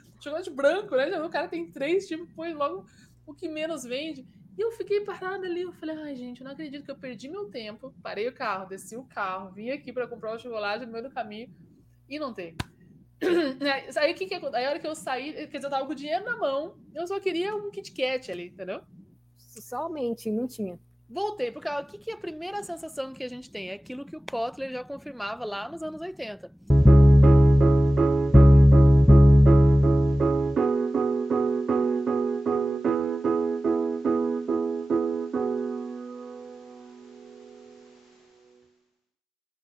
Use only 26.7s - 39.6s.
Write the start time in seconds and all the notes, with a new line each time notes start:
Already playing: C#2
26.85 C#2 C#4 E4 G#4
27.23 C#4 E4 G#4
27.60 C#4 E4 G#4
27.97 C#4 E4 G#4
28.34 C#2 C#4 E4 G#4
28.72 C#4 E4 G#4
29.08 C#2 C#4 E4 G#4
29.46 C#4 E4 G#4
29.83 C#4 E4 G#4
30.20 C#4 E4 G#4
30.56 B3 F#4 G#4
30.94 B3 F#4 G#4
31.30 B3 F#4 G#4
31.69 B3 F#4 G#4
32.07 B3 F#4 G#4
32.45 B3 F#4 G#4
32.84 B3 E4 G#4
33.24 B3 E4 G#4
33.64 B3 E4 G#4
34.04 B3 E4 G#4
34.48 B3 E4 G#4
34.90 B3 E4 G#4
35.33 B3 F#4 G#4